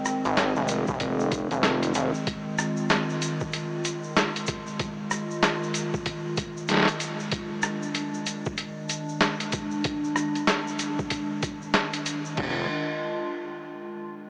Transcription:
0.00 12.33 D#3 medium
0.00 12.33 G#3 medium
0.00 2.27 C4 medium
0.05 cross-stick soft
0.05 shaker loud
0.25 0.54 G#1 medium
0.25 closed hi-hat soft
0.25 shaker soft
0.37 snare loud
0.37 closed hi-hat medium
0.37 shaker medium
0.56 0.85 F1 medium
0.56 shaker soft
0.68 closed hi-hat medium
0.68 shaker medium
0.87 1.48 F1 loud
0.87 kick loud
0.87 shaker soft
1.00 kick medium
1.00 closed hi-hat medium
1.00 shaker medium
1.20 shaker soft
1.32 kick loud
1.32 closed hi-hat medium
1.32 shaker medium
1.51 1.93 F1 loud
1.51 closed hi-hat soft
1.51 shaker soft
1.63 snare loud
1.63 closed hi-hat medium
1.63 shaker soft
1.83 closed hi-hat medium
1.83 shaker soft
1.94 2.12 F1 loud
1.94 closed hi-hat medium
1.94 shaker medium
2.14 shaker soft
2.27 7.32 F4 medium
2.27 kick loud
2.27 closed hi-hat medium
2.27 shaker soft
2.58 cross-stick soft
2.58 shaker medium
2.77 shaker soft
2.90 snare loud
2.90 closed hi-hat medium
2.90 shaker medium
3.10 shaker soft
3.22 closed hi-hat medium
3.22 shaker loud
3.40 kick loud
3.40 shaker soft
3.52 closed hi-hat medium
3.52 shaker soft
3.85 closed hi-hat medium
3.85 shaker medium
4.03 shaker soft
4.17 snare loud
4.17 closed hi-hat medium
4.17 shaker medium
4.36 closed hi-hat medium
4.36 shaker soft
4.47 kick loud
4.47 closed hi-hat medium
4.47 shaker loud
4.67 shaker soft
4.79 kick loud
4.79 closed hi-hat medium
4.79 shaker soft
5.11 cross-stick medium
5.11 shaker medium
5.31 shaker soft
5.43 snare loud
5.43 closed hi-hat medium
5.43 shaker medium
5.63 shaker soft
5.74 closed hi-hat medium
5.74 shaker medium
5.94 kick loud
5.94 shaker soft
6.06 kick medium
6.06 closed hi-hat medium
6.06 shaker medium
6.37 kick loud
6.37 closed hi-hat medium
6.37 shaker medium
6.57 shaker soft
6.68 snare soft
6.68 closed hi-hat medium
6.68 shaker medium
6.71 snare medium
6.74 snare medium
6.77 snare medium
6.80 snare medium
6.83 snare medium
6.85 snare medium
6.85 closed hi-hat medium
6.85 shaker soft
7.00 closed hi-hat medium
7.00 shaker medium
7.20 shaker soft
7.32 12.37 D4 medium
7.32 kick loud
7.32 closed hi-hat medium
7.32 shaker soft
7.62 cross-stick medium
7.62 shaker medium
7.82 shaker soft
7.95 closed hi-hat medium
7.95 shaker soft
8.14 shaker soft
8.26 closed hi-hat medium
8.26 shaker medium
8.45 kick loud
8.45 shaker soft
8.57 closed hi-hat medium
8.57 shaker soft
8.89 closed hi-hat medium
8.89 shaker medium
9.09 shaker soft
9.21 snare loud
9.21 closed hi-hat medium
9.21 shaker medium
9.40 closed hi-hat medium
9.40 shaker soft
9.52 kick loud
9.52 closed hi-hat medium
9.52 shaker medium
9.71 shaker soft
9.84 kick loud
9.84 closed hi-hat medium
9.84 shaker medium
10.04 shaker soft
10.16 cross-stick medium
10.16 shaker medium
10.35 closed hi-hat soft
10.35 shaker soft
10.47 snare loud
10.47 closed hi-hat medium
10.47 shaker medium
10.67 shaker soft
10.79 closed hi-hat medium
10.79 shaker medium
10.99 kick loud
10.99 shaker soft
11.10 kick medium
11.10 closed hi-hat medium
11.10 shaker soft
11.43 kick loud
11.43 closed hi-hat medium
11.43 shaker medium
11.62 shaker soft
11.74 snare loud
11.74 closed hi-hat medium
11.74 shaker soft
11.93 closed hi-hat medium
11.93 shaker soft
12.06 closed hi-hat medium
12.06 shaker medium
12.25 shaker soft
12.37 12.67 F1 loud
12.37 kick loud
12.37 crash medium

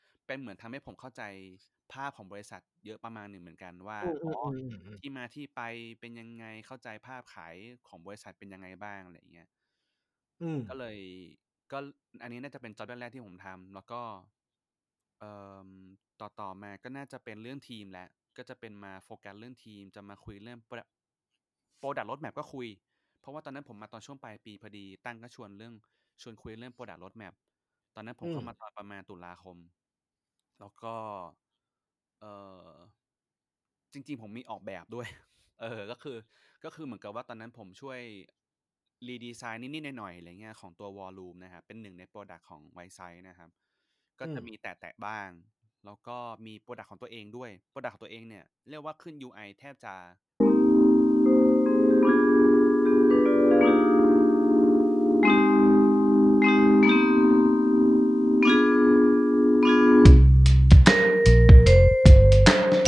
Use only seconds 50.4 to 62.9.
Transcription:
50.43 51.76 A#3 medium
50.43 51.25 C4 medium
50.47 51.25 D#4 medium
50.47 51.28 G4 medium
51.26 51.64 D#4 soft
51.26 51.64 C5 medium
51.66 51.89 C4 soft
51.66 51.89 G#4 medium
51.91 52.28 G4 medium
52.03 52.84 B3 medium
52.03 52.85 D4 medium
52.07 52.86 F4 medium
52.07 52.87 G#4 medium
52.86 53.09 B3 soft
52.86 53.09 G4 medium
53.10 53.25 D4 medium
53.10 53.25 B4 medium
53.25 53.49 F4 medium
53.25 53.49 D5 medium
53.51 53.89 G#4 soft
53.51 53.88 F5 medium
53.61 54.95 A#3 medium
53.61 54.96 D4 medium
53.61 54.96 D#4 medium
53.66 54.97 F4 medium
53.66 54.98 G4 medium
55.23 56.25 G#3 medium
55.23 56.26 C4 medium
55.27 56.27 D#4 medium
55.27 56.29 G4 medium
56.42 56.78 G#3 medium
56.42 56.79 C4 medium
56.46 56.80 D#4 medium
56.46 56.81 G4 medium
56.83 58.16 A#3 medium
56.83 56.93 B3 medium
56.87 58.18 D#4 medium
56.87 58.19 G4 medium
56.92 58.20 C4 medium
58.43 59.45 B3 medium
58.43 59.46 D4 medium
58.47 59.47 F4 medium
58.47 59.48 G#4 medium
59.63 59.98 B3 medium
59.63 59.99 D4 medium
59.67 60.00 F4 medium
59.67 60.02 G#4 medium
60.05 60.82 C2 medium
60.05 kick loud
60.05 closed hi-hat medium
60.46 closed hi-hat medium
60.71 kick medium
60.71 closed hi-hat soft
60.86 61.69 A#4 medium
60.86 snare loud
60.86 clap medium
60.86 closed hi-hat medium
61.26 61.63 A#1 medium
61.26 closed hi-hat medium
61.49 kick medium
61.66 61.89 F1 medium
61.66 62.88 C5 medium
61.66 closed hi-hat medium
61.91 muted fingered electric bass stroke soft
62.06 62.43 G1 medium
62.06 kick medium
62.06 closed hi-hat medium
62.32 closed hi-hat soft
62.47 snare loud
62.47 clap medium
62.47 closed hi-hat medium
62.72 snare soft

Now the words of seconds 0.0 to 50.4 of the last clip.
เป็นเหมือนทำให้ผมเข้าใจภาพของบริษัทเยอะประมาณหนึ่งเหมือนกันว่าอืมอ๋ออืมอืมที่มาที่ไปเป็นยังไงเข้าใจภาพขายของบริษัทเป็นยังไงบ้างอะไรอย่างเงี้ยอืม ก็เลยก็อันนี้น่าจะเป็นจ็อบแรก ๆ ที่ผมทำ แล้วก็เอ่อ ต่อ ๆ มาก็น่าจะเป็นเรื่องทีมแล้ว ก็จะเป็นมาโฟกัสเรื่องทีม จะมาคุยเรื่อง Product Product Roadmap ก็คุย เพราะว่าตอนนั้นผมมาตอนช่วงปลายปีพอดี ตั้งก็ชวนเรื่อง ชวนคุยเรื่อง Product Roadmap ตอนนั้นผมอืมเข้ามาตอนประมาณตุลาคมแล้วก็เอ่อจริง ๆ ผมมีออกแบบด้วยเออ ก็คือก็คือเหมือนกับว่าตอนนั้นผมช่วย redesign นิดๆหน่อยๆอะไรเงี้ยของตัว War Room นะครับเป็นหนึ่งในพรอดักต์ของ Whiteside นะครับ ก็อืมจะมีแตะๆบ้าง แล้วก็มี product ของตัวเองด้วย product ของตัวเองเนี่ยเรียกว่าขึ้น UI แทบจะ